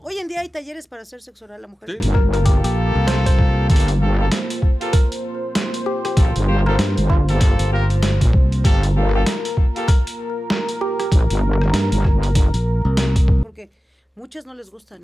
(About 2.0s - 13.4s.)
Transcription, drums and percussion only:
2.02 closed hi-hat medium
2.15 kick medium
2.15 cross-stick soft
2.34 closed hi-hat soft
2.46 kick loud
2.46 closed hi-hat medium
2.64 closed hi-hat medium
3.08 snare loud
3.08 closed hi-hat medium
3.26 kick medium
3.26 closed hi-hat medium
3.39 kick loud
3.70 kick loud
3.70 closed hi-hat medium
3.76 closed hi-hat medium
3.80 closed hi-hat medium
3.88 closed hi-hat medium
4.32 snare loud
4.32 closed hi-hat medium
4.50 closed hi-hat medium
4.62 kick medium
4.81 closed hi-hat soft
4.93 kick loud
4.93 closed hi-hat medium
5.12 closed hi-hat medium
5.55 snare loud
5.55 closed hi-hat medium
5.74 closed hi-hat medium
6.05 cross-stick medium
6.05 closed hi-hat soft
6.17 kick loud
6.17 closed hi-hat medium
6.36 closed hi-hat medium
6.67 cross-stick medium
6.79 snare loud
6.79 closed hi-hat medium
6.98 closed hi-hat medium
7.10 kick medium
7.10 cross-stick soft
7.29 closed hi-hat soft
7.41 kick loud
7.41 closed hi-hat medium
7.59 closed hi-hat medium
7.90 closed hi-hat soft
8.03 snare loud
8.03 closed hi-hat medium
8.21 kick medium
8.21 closed hi-hat medium
8.33 kick loud
8.52 closed hi-hat soft
8.64 kick loud
8.64 closed hi-hat medium
8.83 closed hi-hat medium
9.26 snare loud
9.26 closed hi-hat medium
9.45 closed hi-hat soft
9.57 kick medium
9.76 closed hi-hat soft
9.88 kick loud
9.88 closed hi-hat medium
10.07 closed hi-hat soft
10.50 snare loud
10.69 closed hi-hat medium
11.00 cross-stick medium
11.00 closed hi-hat soft
11.12 kick loud
11.12 closed hi-hat medium
11.30 closed hi-hat medium
11.62 cross-stick medium
11.74 snare loud
11.74 closed hi-hat medium
11.92 closed hi-hat soft
12.04 kick medium
12.04 cross-stick soft
12.23 closed hi-hat soft
12.35 kick loud
12.35 closed hi-hat medium
12.54 closed hi-hat medium
12.97 snare loud
12.97 closed hi-hat medium
13.16 kick medium
13.16 closed hi-hat medium
13.28 kick loud

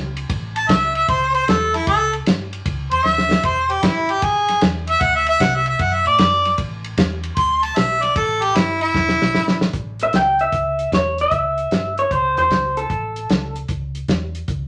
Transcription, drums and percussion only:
0.17 ride medium
0.30 kick loud
0.30 ride medium
0.56 ride medium
0.69 kick medium
0.69 snare loud
0.69 ride medium
0.95 ride medium
1.08 kick loud
1.08 ride medium
1.34 ride medium
1.48 snare loud
1.48 ride medium
1.74 snare soft
1.74 ride medium
1.87 kick loud
1.87 ride medium
2.13 ride medium
2.26 snare loud
2.26 ride medium
2.53 ride medium
2.66 kick loud
2.66 ride medium
2.91 ride medium
3.06 snare medium
3.18 snare medium
3.31 snare loud
3.43 kick loud
3.43 ride medium
3.70 ride medium
3.83 kick medium
3.83 snare loud
3.83 ride medium
4.09 ride medium
4.22 kick loud
4.22 ride medium
4.48 snare soft
4.48 ride medium
4.61 snare loud
4.61 ride medium
4.87 ride medium
5.01 kick loud
5.01 ride medium
5.26 ride medium
5.40 kick medium
5.40 snare loud
5.40 ride medium
5.66 ride medium
5.79 kick loud
5.79 ride medium
6.06 ride medium
6.18 snare loud
6.18 ride medium
6.45 snare soft
6.45 ride medium
6.58 kick loud
6.58 ride medium
6.84 ride medium
6.98 kick medium
6.98 snare loud
6.98 ride medium
7.23 ride medium
7.37 kick loud
7.37 ride medium
7.63 ride medium
7.76 snare loud
7.76 ride medium
8.02 snare soft
8.02 ride medium
8.16 kick loud
8.16 ride medium
8.42 ride medium
8.56 snare loud
8.56 ride medium
8.81 ride medium
8.94 kick loud
8.94 snare medium
9.09 snare medium
9.22 snare medium
9.35 snare medium
9.48 snare loud
9.61 snare medium
9.73 kick loud
9.73 closed hi-hat medium
9.99 closed hi-hat medium
10.13 snare loud
10.13 closed hi-hat medium
10.39 closed hi-hat medium
10.52 kick medium
10.52 closed hi-hat medium
10.79 closed hi-hat medium
10.92 kick medium
10.92 snare medium
10.92 closed hi-hat medium
11.18 closed hi-hat medium
11.31 kick loud
11.31 closed hi-hat medium
11.58 closed hi-hat medium
11.71 snare loud
11.71 closed hi-hat medium
11.98 closed hi-hat medium
12.11 kick medium
12.11 closed hi-hat medium
12.37 closed hi-hat medium
12.50 kick medium
12.50 snare medium
12.50 closed hi-hat medium
12.77 closed hi-hat medium
12.90 kick loud
12.90 closed hi-hat medium
13.16 closed hi-hat medium
13.30 snare loud
13.30 closed hi-hat medium
13.56 closed hi-hat medium
13.68 kick medium
13.68 closed hi-hat medium
13.95 closed hi-hat medium
14.08 kick medium
14.08 snare medium
14.08 closed hi-hat medium
14.35 closed hi-hat medium
14.48 kick loud
14.48 closed hi-hat medium

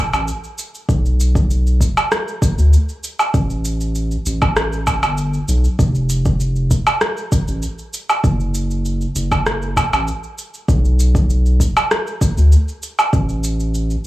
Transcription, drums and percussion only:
0.13 cabasa soft
0.13 low woodblock medium
0.28 cabasa soft
0.44 cabasa soft
0.58 cabasa medium
0.75 cabasa soft
0.89 kick loud
0.89 cabasa soft
1.06 cabasa soft
1.20 cabasa medium
1.35 kick loud
1.35 cabasa soft
1.51 cabasa soft
1.67 cabasa soft
1.81 kick medium
1.81 cabasa medium
1.97 cabasa soft
1.97 low woodblock medium
2.12 cross-stick medium
2.12 cabasa soft
2.28 cabasa soft
2.42 kick loud
2.42 cabasa medium
2.59 cabasa soft
2.73 cabasa soft
2.89 cabasa soft
3.04 cabasa medium
3.19 cabasa soft
3.19 low woodblock medium
3.34 kick loud
3.34 cabasa soft
3.50 cabasa soft
3.65 cabasa medium
3.81 cabasa soft
3.95 cabasa soft
4.11 cabasa soft
4.26 cabasa medium
4.42 kick loud
4.42 cabasa soft
4.42 low woodblock medium
4.57 cross-stick medium
4.57 cabasa soft
4.73 cabasa soft
4.87 kick medium
4.87 cabasa medium
4.87 low woodblock medium
5.03 cabasa soft
5.03 low woodblock medium
5.18 cabasa soft
5.34 cabasa soft
5.48 cabasa medium
5.64 cabasa soft
5.79 kick loud
5.79 cabasa soft
5.95 cabasa soft
6.10 cabasa medium
6.25 kick loud
6.25 cabasa soft
6.40 cabasa soft
6.56 cabasa soft
6.71 kick medium
6.71 cabasa medium
6.87 cabasa soft
6.87 low woodblock medium
7.01 cross-stick medium
7.01 cabasa soft
7.17 cabasa soft
7.32 kick loud
7.32 cabasa medium
7.48 cabasa soft
7.63 cabasa soft
7.79 cabasa soft
7.94 cabasa medium
8.10 cabasa soft
8.10 low woodblock medium
8.24 kick loud
8.24 cabasa soft
8.40 cabasa soft
8.55 cabasa medium
8.71 cabasa soft
8.85 cabasa soft
9.01 cabasa soft
9.16 cabasa medium
9.31 kick loud
9.31 cabasa soft
9.31 low woodblock medium
9.46 cross-stick medium
9.46 cabasa soft
9.62 cabasa soft
9.77 kick medium
9.77 cabasa medium
9.77 low woodblock medium
9.93 cabasa soft
9.93 low woodblock medium
10.08 cabasa soft
10.24 cabasa soft
10.38 cabasa medium
10.54 cabasa soft
10.68 kick loud
10.68 cabasa soft
10.85 cabasa soft
11.00 cabasa medium
11.15 kick loud
11.15 cabasa soft
11.30 cabasa soft
11.46 cabasa soft
11.60 kick medium
11.60 cabasa medium
11.77 cabasa soft
11.77 low woodblock medium
11.91 cross-stick medium
11.91 cabasa soft
12.07 cabasa soft
12.21 kick loud
12.21 cabasa medium
12.38 cabasa soft
12.52 cabasa soft
12.68 cabasa soft
12.83 cabasa medium
12.99 cabasa soft
12.99 low woodblock medium
13.13 kick loud
13.13 cabasa soft
13.29 cabasa soft
13.44 cabasa medium
13.60 cabasa soft
13.75 cabasa soft
13.90 cabasa soft

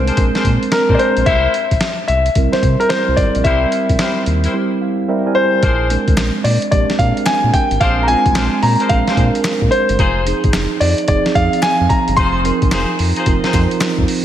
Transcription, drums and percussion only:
0.08 closed hi-hat medium
0.17 kick loud
0.17 closed hi-hat medium
0.35 snare medium
0.44 kick medium
0.44 closed hi-hat medium
0.63 closed hi-hat soft
0.72 snare loud
0.72 closed hi-hat medium
0.89 kick medium
0.99 closed hi-hat medium
1.17 closed hi-hat medium
1.26 kick loud
1.26 closed hi-hat medium
1.54 closed hi-hat medium
1.71 kick medium
1.71 closed hi-hat medium
1.81 snare loud
1.81 closed hi-hat medium
2.08 closed hi-hat medium
2.26 closed hi-hat medium
2.35 kick loud
2.35 closed hi-hat medium
2.53 snare medium
2.63 kick medium
2.63 closed hi-hat medium
2.81 closed hi-hat soft
2.90 snare loud
2.90 closed hi-hat medium
3.17 kick medium
3.17 closed hi-hat medium
3.35 closed hi-hat medium
3.45 kick loud
3.45 closed hi-hat medium
3.72 closed hi-hat medium
3.89 kick medium
3.89 closed hi-hat medium
3.99 snare loud
3.99 closed hi-hat medium
4.26 closed hi-hat medium
4.44 closed hi-hat medium
5.63 kick loud
5.63 closed hi-hat medium
5.90 closed hi-hat medium
6.08 kick medium
6.08 closed hi-hat medium
6.17 snare loud
6.17 clap medium
6.17 closed hi-hat medium
6.45 open hi-hat medium
6.62 closed hi-hat medium
6.72 kick loud
6.72 closed hi-hat medium
6.90 snare medium
6.99 kick medium
6.99 closed hi-hat medium
7.17 closed hi-hat soft
7.26 snare loud
7.26 clap medium
7.26 closed hi-hat medium
7.54 kick medium
7.54 closed hi-hat medium
7.71 closed hi-hat medium
7.81 kick loud
7.81 closed hi-hat medium
8.08 closed hi-hat medium
8.26 kick medium
8.26 closed hi-hat medium
8.35 snare loud
8.35 clap medium
8.35 closed hi-hat medium
8.63 open hi-hat medium
8.80 closed hi-hat medium
8.90 kick loud
8.90 closed hi-hat medium
9.07 snare medium
9.17 kick medium
9.17 closed hi-hat medium
9.35 closed hi-hat medium
9.44 snare loud
9.44 clap medium
9.44 closed hi-hat medium
9.62 kick medium
9.72 closed hi-hat medium
9.89 closed hi-hat medium
9.99 kick loud
9.99 closed hi-hat medium
10.27 closed hi-hat medium
10.44 kick medium
10.44 closed hi-hat medium
10.53 snare loud
10.53 clap medium
10.53 closed hi-hat medium
10.81 open hi-hat medium
10.98 closed hi-hat medium
11.08 kick loud
11.08 closed hi-hat medium
11.26 snare medium
11.35 kick medium
11.35 closed hi-hat medium
11.53 closed hi-hat medium
11.62 snare loud
11.62 clap loud
11.62 closed hi-hat medium
11.90 kick medium
11.90 closed hi-hat medium
12.08 closed hi-hat medium
12.17 kick loud
12.17 closed hi-hat medium
12.45 closed hi-hat medium
12.62 kick medium
12.62 closed hi-hat medium
12.71 snare loud
12.71 clap medium
12.71 closed hi-hat medium
12.99 open hi-hat medium
13.16 closed hi-hat medium
13.26 kick loud
13.26 closed hi-hat medium
13.44 snare medium
13.53 kick medium
13.53 clap medium
13.53 closed hi-hat medium
13.71 closed hi-hat medium
13.81 snare loud
13.81 clap medium
13.81 closed hi-hat medium
13.98 kick medium
14.08 open hi-hat medium

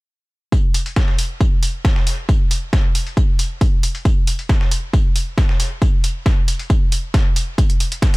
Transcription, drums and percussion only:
0.52 kick loud
0.52 tambourine medium
0.74 open hi-hat loud
0.74 tambourine medium
0.86 closed hi-hat soft
0.96 kick loud
0.96 snare loud
0.96 tambourine medium
1.08 snare medium
1.19 open hi-hat loud
1.19 tambourine medium
1.41 kick loud
1.41 tambourine medium
1.63 open hi-hat loud
1.63 tambourine medium
1.85 kick loud
1.85 snare loud
1.85 tambourine medium
1.96 snare medium
2.07 snare soft
2.07 open hi-hat loud
2.07 tambourine medium
2.29 kick loud
2.29 tambourine medium
2.51 open hi-hat loud
2.51 tambourine medium
2.73 kick loud
2.73 snare loud
2.73 tambourine medium
2.95 open hi-hat loud
2.95 tambourine medium
3.07 closed hi-hat soft
3.17 kick loud
3.17 tambourine medium
3.39 open hi-hat loud
3.39 tambourine medium
3.61 kick loud
3.61 open hi-hat medium
3.61 tambourine medium
3.83 open hi-hat loud
3.83 tambourine medium
3.95 closed hi-hat soft
4.05 kick loud
4.05 tambourine medium
4.27 open hi-hat loud
4.27 tambourine medium
4.39 closed hi-hat soft
4.49 kick loud
4.49 snare loud
4.49 tambourine medium
4.61 snare medium
4.71 open hi-hat loud
4.71 tambourine medium
4.93 kick loud
4.93 tambourine medium
5.16 open hi-hat loud
5.16 tambourine medium
5.38 kick loud
5.38 snare loud
5.38 tambourine medium
5.49 snare medium
5.60 snare soft
5.60 open hi-hat loud
5.60 tambourine medium
5.82 kick loud
5.82 tambourine medium
6.04 open hi-hat loud
6.04 tambourine medium
6.26 kick loud
6.26 snare loud
6.26 tambourine medium
6.48 open hi-hat loud
6.48 tambourine medium
6.59 closed hi-hat soft
6.70 kick loud
6.70 tambourine medium
6.92 open hi-hat loud
6.92 tambourine medium
7.14 kick loud
7.14 snare loud
7.14 open hi-hat medium
7.14 tambourine medium
7.36 open hi-hat loud
7.36 tambourine medium
7.58 kick loud
7.58 closed hi-hat medium
7.58 tambourine medium
7.70 closed hi-hat medium
7.80 open hi-hat loud
7.80 tambourine medium
7.92 closed hi-hat soft
7.92 closed hi-hat medium
8.02 kick loud
8.02 snare loud
8.02 closed hi-hat medium
8.02 tambourine medium

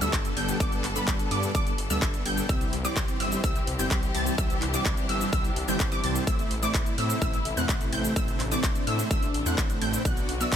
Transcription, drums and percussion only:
0.01 closed hi-hat soft
0.01 shaker medium
0.13 kick loud
0.13 clap loud
0.13 closed hi-hat loud
0.13 shaker medium
0.25 closed hi-hat soft
0.25 shaker soft
0.37 open hi-hat medium
0.49 closed hi-hat soft
0.49 shaker medium
0.60 kick loud
0.60 closed hi-hat loud
0.60 shaker medium
0.72 closed hi-hat soft
0.72 shaker soft
0.84 clap medium
0.84 open hi-hat loud
0.96 closed hi-hat soft
0.96 shaker medium
1.08 kick loud
1.08 clap loud
1.08 closed hi-hat loud
1.08 shaker medium
1.19 closed hi-hat soft
1.19 shaker soft
1.31 open hi-hat loud
1.43 closed hi-hat soft
1.43 shaker medium
1.55 kick loud
1.55 closed hi-hat loud
1.55 shaker medium
1.67 closed hi-hat soft
1.67 shaker soft
1.78 open hi-hat loud
1.90 closed hi-hat soft
1.90 shaker medium
2.02 kick loud
2.02 clap loud
2.02 closed hi-hat medium
2.02 shaker medium
2.14 closed hi-hat soft
2.14 shaker soft
2.26 open hi-hat medium
2.37 closed hi-hat soft
2.37 shaker medium
2.49 kick loud
2.49 closed hi-hat medium
2.49 shaker medium
2.61 closed hi-hat soft
2.61 shaker soft
2.73 open hi-hat loud
2.85 closed hi-hat soft
2.85 shaker medium
2.96 kick loud
2.96 clap loud
2.96 closed hi-hat medium
2.96 shaker medium
3.08 closed hi-hat soft
3.08 shaker soft
3.20 open hi-hat loud
3.32 closed hi-hat soft
3.32 shaker medium
3.44 kick loud
3.44 closed hi-hat medium
3.44 shaker medium
3.56 closed hi-hat soft
3.56 shaker soft
3.67 open hi-hat loud
3.79 closed hi-hat soft
3.79 shaker medium
3.91 kick loud
3.91 clap loud
3.91 closed hi-hat medium
3.91 shaker medium
4.03 closed hi-hat soft
4.03 shaker soft
4.15 open hi-hat loud
4.26 closed hi-hat soft
4.26 shaker medium
4.38 kick loud
4.38 closed hi-hat medium
4.38 shaker medium
4.50 closed hi-hat soft
4.50 shaker soft
4.62 clap medium
4.62 open hi-hat loud
4.74 closed hi-hat soft
4.74 shaker medium
4.85 kick loud
4.85 clap loud
4.85 closed hi-hat medium
4.85 shaker medium
4.97 closed hi-hat soft
4.97 shaker soft
5.09 open hi-hat medium
5.21 closed hi-hat soft
5.21 shaker medium
5.33 kick loud
5.33 closed hi-hat medium
5.33 shaker medium
5.45 closed hi-hat soft
5.45 shaker soft
5.56 open hi-hat loud
5.68 closed hi-hat soft
5.68 shaker medium
5.80 kick loud
5.80 clap loud
5.80 closed hi-hat medium
5.80 shaker medium
5.92 closed hi-hat soft
5.92 shaker soft
6.04 open hi-hat loud
6.15 closed hi-hat soft
6.15 shaker medium
6.27 kick loud
6.27 closed hi-hat medium
6.27 shaker medium
6.39 closed hi-hat soft
6.39 shaker soft
6.51 open hi-hat loud
6.63 closed hi-hat soft
6.63 shaker medium
6.74 kick loud
6.74 clap loud
6.74 closed hi-hat medium
6.74 shaker medium
6.86 closed hi-hat soft
6.86 shaker soft
6.98 open hi-hat loud
7.10 closed hi-hat soft
7.10 shaker medium
7.22 kick loud
7.22 closed hi-hat medium
7.22 shaker medium
7.33 closed hi-hat soft
7.33 shaker soft
7.45 open hi-hat loud
7.57 closed hi-hat soft
7.57 shaker medium
7.69 kick loud
7.69 clap loud
7.69 closed hi-hat medium
7.69 shaker medium
7.81 closed hi-hat soft
7.81 shaker soft
7.93 open hi-hat loud
8.04 closed hi-hat soft
8.04 shaker medium
8.16 kick loud
8.16 closed hi-hat loud
8.16 shaker medium
8.28 closed hi-hat soft
8.28 shaker soft
8.40 clap medium
8.40 open hi-hat loud
8.52 closed hi-hat soft
8.52 shaker medium
8.63 kick loud
8.63 clap loud
8.63 closed hi-hat medium
8.63 shaker medium
8.75 closed hi-hat soft
8.75 shaker soft
8.87 open hi-hat medium
8.99 closed hi-hat soft
8.99 shaker medium
9.11 kick loud
9.11 closed hi-hat medium
9.11 shaker medium
9.23 closed hi-hat soft
9.23 shaker soft
9.34 open hi-hat loud
9.46 closed hi-hat soft
9.46 shaker medium
9.58 kick loud
9.58 clap loud
9.58 closed hi-hat medium
9.58 shaker medium
9.70 closed hi-hat soft
9.70 shaker soft
9.82 open hi-hat medium
9.93 closed hi-hat soft
9.93 shaker medium
10.05 kick loud
10.05 closed hi-hat medium
10.05 shaker medium
10.17 closed hi-hat soft
10.17 shaker soft
10.29 open hi-hat loud
10.41 closed hi-hat soft
10.41 shaker medium
10.52 kick loud
10.52 clap loud
10.52 closed hi-hat loud
10.52 shaker medium

